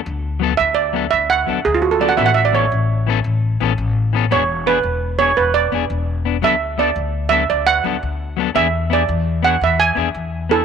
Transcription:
X:1
M:12/8
L:1/16
Q:3/8=113
K:Dlyd
V:1 name="Steel pan"
z6 e2 d4 e2 f2 z2 G =F ^F A d f | e f e d c12 z8 | c4 B6 c2 B2 d2 z8 | e4 d6 e2 d2 f2 z8 |
e4 d6 f2 e2 g2 z6 [EA]2 |]
V:2 name="Clean electric guitar"
z4 [F,B,A]2 z4 [F,B,DA]2 z4 [F,B,DA]2 z4 [F,B,DA]2 | [E,B,CA]2 z2 [E,B,CA]2 z4 [E,B,CA]2 z4 [E,B,CA]2 z4 [E,B,CA]2 | [B,DG]2 z2 [B,DG]2 z4 [B,DG]2 z4 [B,DG]2 z4 [B,D]2 | [F,B,DA]2 z2 [B,DA]2 z4 [F,B,DA]2 z4 [F,B,DA]2 z4 [F,B,DA]2 |
[B,DG]2 z2 [B,DG]2 z4 [B,DG]2 z4 [B,DG]2 z4 [B,DG]2 |]
V:3 name="Upright bass" clef=bass
D,,6 D,,6 D,,4 D,,2 D,,6 | A,,,6 A,,,6 A,,,4 A,,,2 A,,,6 | E,,,6 E,,,6 E,,,4 E,,,2 E,,,6 | D,,6 D,,6 D,,4 D,,2 D,,6 |
E,,6 E,,6 E,,4 E,,2 E,,6 |]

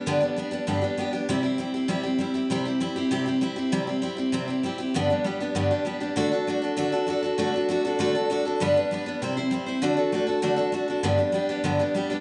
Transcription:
X:1
M:4/4
L:1/8
Q:1/4=197
K:G
V:1 name="Steel-string acoustic guitar"
[G,,D,G,B,DG] [G,B,D] [G,B,DG] [G,B,DG] [G,,D,G,B,DG] [G,B,DG] [G,B,DG] [G,B,DG] | [C,G,CEG] [CEG] [G,CEG] [CEG] [C,G,CEG] [CEG] [G,CEG] [CEG] | [C,G,CEG] [CEG] [G,CEG] [CEG] [C,G,CEG] [CEG] [G,CEG] [CEG] | [C,G,CEG] [CEG] [G,CEG] [CEG] [C,G,CEG] [CEG] [G,CEG] [CEG] |
[G,,D,G,B,DG] [G,B,DG] [G,B,DG] [G,B,DG] [G,,D,G,B,DG] [G,B,DG] [G,B,DG] [G,B,DG] | [D,A,DFA] [DFA] [A,DFA] [DFA] [D,A,DFA] [DFA] [A,DFA] [DFA] | [D,A,DFA] [DFA] [A,DFA] [DFA] [D,A,DFA] [DFA] [A,DFA] [DFA] | [G,,D,G,B,DB] [G,B,DB] [G,B,DB] [G,B,DB] [C,G,CEc] [CEc] [G,CEc] [CEc] |
[D,A,DFA] [DFA] [A,DFA] [DFA] [D,A,DFA] [DFA] [A,DFA] [DFA] | [G,,D,G,B,DG] [G,B,DG] [G,B,DG] [G,B,DG] [G,,D,G,B,DG] [G,B,DG] [G,B,DG] [G,B,DG] |]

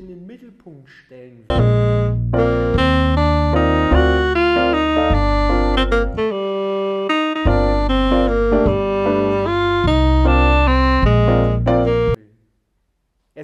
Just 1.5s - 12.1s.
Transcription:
X:1
M:3/4
L:1/8
Q:"Swing" 1/4=152
K:Gm
V:1 name="Grand piano"
z4 [CFBd]2 | z4 [CFBd]2 | [C^E^Ad] z2 [CEAd] z [_E=Ad^e] | z2 [CFBd]3 z |
z6 | [CFBd] z2 [CFBd] z [A,DGd] | z2 [A,DG=B] z3 | z2 [CFBd] z3 |
z [CFBd] z [CFBd] z2 |]
V:2 name="Tenor saxophone"
_A,3 z B,2 | C2 D2 E2 | ^F2 ^E2 _E2 | D3 C B, A, |
G,4 E E | D2 C2 B,2 | G,4 F2 | E2 D2 C2 |
_A,3 z B,2 |]
V:3 name="Upright bass" clef=bass
B,,,6 | E,,6 | D,,6 | G,,,4- G,,, z |
z6 | G,,,6 | G,,,6 | C,,6 |
B,,,4- B,,, B,, |]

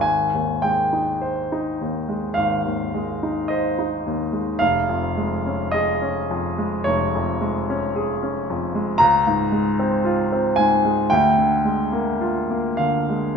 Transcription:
X:1
M:4/4
L:1/16
Q:1/4=54
K:Ab
V:1 name="Grand piano"
a2 g6 f4 e4 | f4 e4 d6 z2 | b6 a2 g6 f2 |]
V:2 name="Grand piano" clef=bass
A,,, E,, A, E c E E,, A, A,,, E,, A, E c E E,, A, | F,,, F,, A, D A D F,, A, F,,, F,, A, D A D F,, A, | D,, A,, A, C F C A,, A, =D,, =D, A, B, F B, D, A, |]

